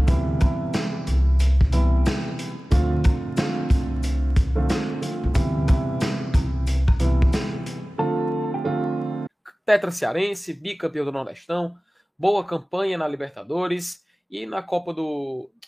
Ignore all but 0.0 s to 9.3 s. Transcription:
0.07 upright bass D2, grand piano C3 E3 G3 B3 E4, kick, closed hi-hat, maracas
0.39 grand piano C3 E3 G3 B3 E4, kick, closed hi-hat, high woodblock, maracas
0.73 snare, closed hi-hat, maracas
1.07 upright bass C2, closed hi-hat, maracas
1.40 closed hi-hat, maracas
1.61 kick
1.72 grand piano C3 E3 G3 B3 E4, closed hi-hat, maracas
2.06 snare, closed hi-hat, maracas
2.39 closed hi-hat, maracas
2.70 upright bass D2, grand piano D3 F3 A3 C4 F4, kick, closed hi-hat, maracas
3.04 kick, closed hi-hat, high woodblock, maracas
3.37 grand piano D3 F3 A3 C4 F4, snare, closed hi-hat, maracas
3.70 upright bass C2, kick, closed hi-hat, maracas
4.03 closed hi-hat, maracas
4.36 kick, closed hi-hat, maracas
4.55 grand piano D3 F3 A3 C4 F4
4.69 snare, closed hi-hat, maracas
5.00 grand piano D3 F3 A3 C4 F4, closed hi-hat, maracas
5.24 upright bass C2
5.34 upright bass D2, grand piano C3 E3 G3 B3 E4, kick, closed hi-hat, maracas
5.67 grand piano C3 E3 G3 B3 E4, kick, closed hi-hat, high woodblock, maracas
6.01 snare, closed hi-hat, maracas
6.34 upright bass C2, kick, closed hi-hat, high woodblock, maracas
6.67 closed hi-hat, maracas
6.88 kick, high woodblock
7.00 grand piano C3 E3 G3 B3 E4, closed hi-hat, maracas
7.22 kick
7.33 snare, closed hi-hat, maracas
7.66 closed hi-hat, maracas
7.98 grand piano D3 F3 A3 C4 F4, clean electric guitar A4 A5
8.54 clean electric guitar G4 G5
8.64 grand piano D3 F3 A3 C4 F4

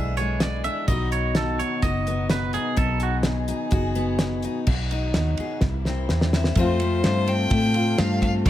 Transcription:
Already playing: fingered electric bass B1, steel-string acoustic guitar B2 G#3 D4 G#4, string section D3 E3 G#3 B3 E4, clean electric guitar E5
0.17 steel-string acoustic guitar G#3, clean electric guitar C#5, closed hi-hat
0.40 steel-string acoustic guitar E3, clean electric guitar D5, snare, closed hi-hat
0.64 steel-string acoustic guitar D4, clean electric guitar E5, closed hi-hat
0.88 fingered electric bass B1, steel-string acoustic guitar B2 D#3 B3 D#4 F#4, string section B2 D#3 F#3 D#4 F#4, clean electric guitar D#5, kick, closed hi-hat
1.12 clean electric guitar C#5, closed hi-hat
1.35 steel-string acoustic guitar D#3, clean electric guitar A4, snare, closed hi-hat
1.59 steel-string acoustic guitar D#4, clean electric guitar C#5, closed hi-hat
1.82 fingered electric bass F#1, steel-string acoustic guitar F#2 F#4, clean electric guitar D#5, kick, closed hi-hat
2.07 steel-string acoustic guitar B3, closed hi-hat
2.30 steel-string acoustic guitar D#3, clean electric guitar B4, snare, closed hi-hat
2.53 steel-string acoustic guitar D#4, clean electric guitar G#4, closed hi-hat
2.77 fingered electric bass B1, steel-string acoustic guitar B2 B3, string section G#4, clean electric guitar A4, kick, closed hi-hat
3.00 clean electric guitar F#4, closed hi-hat
3.23 steel-string acoustic guitar D#3, snare, closed hi-hat
3.48 steel-string acoustic guitar D#4, closed hi-hat
3.71 fingered electric bass F#1, steel-string acoustic guitar F#2 F#4, kick, closed hi-hat
3.95 steel-string acoustic guitar B3, closed hi-hat
4.19 steel-string acoustic guitar D#3, snare, closed hi-hat
4.42 steel-string acoustic guitar D#4, closed hi-hat
4.67 fingered electric bass B1, string section B2 D#3 F#3 D#4 F#4, steel-string acoustic guitar B2, kick, crash
4.91 steel-string acoustic guitar D#4, ride
5.14 fingered electric bass D#2, steel-string acoustic guitar D#3, snare, ride
5.37 steel-string acoustic guitar G#4, muted fingered electric bass stroke, ride
5.61 fingered electric bass C2, steel-string acoustic guitar C3, string section C3 E3 G3 A#3 E4, kick, snare
5.85 steel-string acoustic guitar C4, snare
6.09 fingered electric bass E2, steel-string acoustic guitar E3, snare
6.21 snare
6.33 steel-string acoustic guitar E4, snare
6.44 snare
6.55 fingered electric bass F2, steel-string acoustic guitar F2 F3 A3 C4, string section C3 A3 F4 A4, fiddle C5, kick, ride
6.60 steel-string acoustic guitar F4
6.80 steel-string acoustic guitar A3, ride
7.04 fingered electric bass G2, steel-string acoustic guitar F3, snare, ride
7.27 steel-string acoustic guitar C4, fiddle G5, ride
7.50 fingered electric bass A2, steel-string acoustic guitar C3 A3, kick, ride
7.74 steel-string acoustic guitar F4, ride
7.98 fingered electric bass G2, steel-string acoustic guitar F3 C4, fiddle F5, snare, ride
8.22 fiddle F5, kick, ride
8.45 fingered electric bass F2, steel-string acoustic guitar F2, fiddle D5, kick, ride

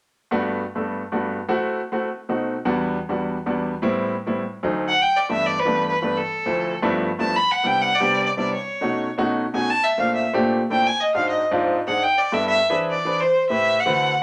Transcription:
0.31 grand piano G2 A3 B3 D4 F#4
0.75 grand piano G2 A3 B3 D4 A4
1.12 grand piano G2 A3 B3 D4 F#4
1.49 grand piano A3 C4 E4 F#4
1.92 grand piano A3 C4 E4 F#4
2.29 grand piano B2 A3 C4 D#4 F#4
2.65 grand piano E2 G3 B3 D4 F#4
3.09 grand piano E2 G3 B3 D4 F#4
3.46 grand piano E2 G3 B3 D4 F#4
3.82 grand piano A2 G3 B3 C4 E4
4.26 grand piano A2 G3 B3 C4 E4
4.63 grand piano D2 F#3 A3 C4 D#4
4.88 violin F#5
5.02 violin G5
5.17 violin D5
5.29 grand piano G2 E3 A3 B3 D4, violin E5
5.46 violin D5
5.60 violin B4
5.65 grand piano G2 E3 A3 B3 D4
5.89 violin B4
6.02 grand piano G2 E3 A3 B3 D4, violin B4
6.17 violin A4
6.46 grand piano D2 F3 A3 C4 E4
6.82 grand piano G2 F3 A3 B3 D4 E4
7.18 grand piano G2 F3 A3 B3 D4 E4, violin A5
7.36 violin B5
7.51 violin F#5
7.63 grand piano C3 G3 B3 D4 E4, violin G5
7.81 violin F#5
7.95 violin D5
8.00 grand piano C3 G3 B3 D4 G4
8.26 violin D5
8.37 grand piano C3 G3 B3 D4 E4, violin D5
8.55 violin C#5
8.81 grand piano B2 A3 C#4 D#4 F#4
9.18 grand piano B2 A3 C#4 D#4 F#4
9.54 grand piano B2 A3 C#4 D#4 F#4, violin G#5
9.70 violin A5
9.84 violin E5
9.98 grand piano A#2 A3 C4 D4 F4, violin F5
10.15 violin E5
10.33 grand piano A#2 A3 C4 D4 G4
10.70 grand piano A#2 A3 C4 D4 E4, violin G5
10.87 violin G#5
11.01 violin D#5
11.14 grand piano G#2 C4 D4 D#4 F#4, violin F5
11.30 violin D#5
11.51 grand piano G#2 C4 D4 D#4 F4
11.87 grand piano G#2 C4 D4 D#4 G#4, violin F#5
12.03 violin G5
12.18 violin D5
12.32 grand piano G2 B3 D4 E4 A4, violin E5
12.47 violin E5
12.69 grand piano E3 C4 D4 G#4 B4
12.91 violin D5
13.05 grand piano E3 C4 D4 G#4 B4
13.21 violin C5
13.50 grand piano A2 C4 E4 G4 B4, violin E5
13.80 violin F#5
13.86 grand piano D3 A3 C4 E4 F#4 B4

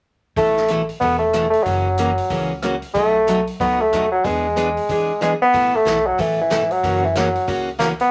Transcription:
0.36 upright bass A1, steel-string acoustic guitar B2 E3 A3 E4 A4, bassoon A3, kick, open hi-hat
0.57 snare
0.68 steel-string acoustic guitar B2 E3 A3 E4 A4, closed hi-hat
0.89 open hi-hat
1.00 upright bass E1, steel-string acoustic guitar B2 E3 A3 E4 A4, bassoon B3, kick, open hi-hat
1.19 bassoon A3
1.33 steel-string acoustic guitar B2 E3 A3 E4 A4, cross-stick, closed hi-hat
1.50 bassoon A3, open hi-hat
1.63 upright bass F#1, steel-string acoustic guitar C#3 E3 A#3 C#4 F#4, bassoon F#3, kick, open hi-hat
1.98 steel-string acoustic guitar C#3 E3 A#3 C#4 F#4, closed hi-hat
2.18 open hi-hat
2.30 upright bass C#2, steel-string acoustic guitar C#3 E3 A#3 C#4 F#4, kick, open hi-hat
2.62 steel-string acoustic guitar C#3 E3 A#3 C#4 F#4, cross-stick, closed hi-hat
2.82 open hi-hat
2.94 upright bass B1, steel-string acoustic guitar B2 F#3 A3 D#4 F#4, bassoon A3, kick, open hi-hat
3.27 steel-string acoustic guitar B2 F#3 A3 D#4 F#4, closed hi-hat
3.47 open hi-hat
3.60 upright bass C#2, steel-string acoustic guitar B2 F#3 A3 D#4 F#4, bassoon B3, kick, open hi-hat
3.81 bassoon A3
3.92 upright bass D#2, steel-string acoustic guitar B2 F#3 A3 D#4 F#4, cross-stick, closed hi-hat
4.12 bassoon F#3
4.24 upright bass E2, steel-string acoustic guitar E3 B3 D4 G#4, bassoon G#3, kick, open hi-hat
4.56 steel-string acoustic guitar E3 B3 D4 G#4, closed hi-hat
4.77 open hi-hat
4.89 steel-string acoustic guitar E3 B3 D4 G#4, kick, open hi-hat
5.21 steel-string acoustic guitar E3 B3 D4 G#4, bassoon G#3, cross-stick, closed hi-hat
5.42 bassoon B3
5.53 upright bass A1, steel-string acoustic guitar B2 E3 A3 E4 A4, kick, open hi-hat
5.75 bassoon A3
5.85 upright bass B1, steel-string acoustic guitar B2 E3 A3 E4 A4, snare, closed hi-hat
6.06 bassoon F#3
6.18 upright bass A1, steel-string acoustic guitar B2 E3 A3 E4 A4, bassoon E3, kick, open hi-hat
6.41 bassoon E3
6.50 upright bass G#1, steel-string acoustic guitar B2 E3 A3 E4 A4, snare, closed hi-hat
6.71 bassoon F#3, open hi-hat
6.83 upright bass F#1, steel-string acoustic guitar C#3 E3 A#3 C#4 F#4, kick, open hi-hat
7.04 bassoon E3
7.15 steel-string acoustic guitar C#3 E3 A#3 C#4 F#4, bassoon F#3, snare, closed hi-hat
7.35 open hi-hat
7.47 upright bass C#2, steel-string acoustic guitar C#3 E3 A#3 C#4 F#4, kick, open hi-hat
7.79 steel-string acoustic guitar C#3 E3 A#3 C#4 F#4, bassoon A#3, snare, closed hi-hat
8.00 bassoon B3, open hi-hat

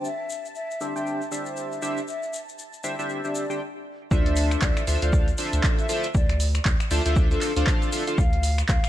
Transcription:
Already playing: analog synth pad A5
0.05 flute E5, shaker
0.30 shaker
0.45 shaker
0.55 flute E5, shaker
0.71 shaker
0.81 analog polysynth D4 G4 C5 E5, shaker
0.96 analog polysynth D4 G4 C5 G5, flute E5, shaker
1.07 shaker
1.22 shaker
1.31 analog polysynth D4 G4 C5 E5, shaker
1.46 shaker
1.57 shaker
1.72 flute E5, shaker
1.82 analog polysynth D4 G4 C5 E5, shaker
1.97 shaker
2.08 flute E5, shaker
2.23 shaker
2.33 shaker
2.49 shaker
2.59 shaker
2.73 shaker
2.84 analog polysynth D4 G4 C5 E5, shaker
2.99 analog polysynth D4 G4 C5 E5, shaker
3.09 shaker
3.24 analog polysynth D4 G4 C5 E5, flute D5, shaker
3.35 shaker
3.50 analog polysynth D4 G4 C5 G5, shaker
4.11 analog synth bass D2, analog polysynth D4 F4 A4 C5 E5, flute D5, kick, shaker
4.26 closed hi-hat
4.36 open hi-hat, shaker
4.51 finger snap, closed hi-hat, shaker
4.62 analog synth bass D2, flute D5, kick, clap, shaker
4.77 finger snap, closed hi-hat, shaker
4.87 analog synth bass D2, analog polysynth D4 F4 A4 C5 E5, open hi-hat, shaker
5.02 analog synth bass D2, analog polysynth D4 F4 A4 C5 F5, flute D5, closed hi-hat, shaker
5.13 kick, shaker
5.28 closed hi-hat, shaker
5.38 analog polysynth D4 F4 A4 C5 E5, open hi-hat, shaker
5.53 analog synth bass D2, closed hi-hat, shaker
5.63 kick, clap, shaker
5.79 flute E5, closed hi-hat, shaker
5.89 analog polysynth D4 F4 A4 C5 E5, open hi-hat, shaker
6.03 closed hi-hat, shaker
6.15 analog synth bass D2, flute D5, kick, shaker
6.29 finger snap, closed hi-hat
6.40 open hi-hat, shaker
6.54 finger snap, closed hi-hat, shaker
6.65 analog synth bass D2, kick, clap, shaker
6.80 finger snap, closed hi-hat, shaker
6.91 analog synth bass D2, analog polysynth D4 F4 A4 C5 E5, open hi-hat, shaker
7.06 analog synth bass D2, analog polysynth D4 F4 A4 C5 E5, closed hi-hat, shaker
7.16 kick, shaker
7.31 analog polysynth D4 F4 A4 C5 E5, flute A4, closed hi-hat, shaker
7.41 clap, open hi-hat, shaker
7.56 analog synth bass D2, analog polysynth D4 F4 A4 C5 F5, closed hi-hat, shaker
7.67 kick, clap, shaker
7.82 closed hi-hat, shaker
7.92 analog polysynth D4 F4 A4 C5 E5, open hi-hat, shaker
8.07 analog polysynth D4 F4 A4 C5 F5, closed hi-hat, shaker
8.18 analog synth bass D2, flute F5, kick, shaker
8.33 closed hi-hat
8.43 open hi-hat, shaker
8.58 finger snap, closed hi-hat, shaker
8.69 analog synth bass D2, flute F5, kick, clap, shaker
8.84 finger snap, closed hi-hat, shaker

